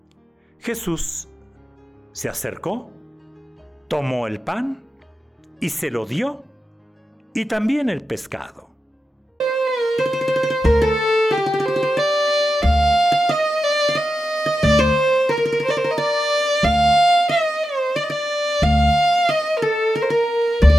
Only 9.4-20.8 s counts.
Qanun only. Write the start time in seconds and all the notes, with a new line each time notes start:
Already playing: A#4 C5 D5
9.98 C5
10.06 C5
10.13 C5
10.21 C5
10.28 C5
10.36 C5
10.43 C5
10.50 C5
10.65 A#4
10.82 A4
11.31 G4
11.37 G4
11.46 G4
11.54 G4
11.60 G4
11.68 G4
11.76 G4
11.83 G4
11.97 D5
12.63 F5
13.12 F5
13.29 D#5
13.89 F5
13.95 D#5
14.46 D#5
14.63 D5
14.79 C5
15.29 A#4
15.38 A#4
15.45 A#4
15.52 A#4
15.60 A#4
15.68 A#4
15.77 A#4
15.84 A#4
15.98 D5
16.64 F5
17.29 D#5
17.96 D5
18.10 D5
18.63 F5
19.29 D#5
19.62 A4
19.96 A#4
20.10 A#4
20.62 D5
20.70 D5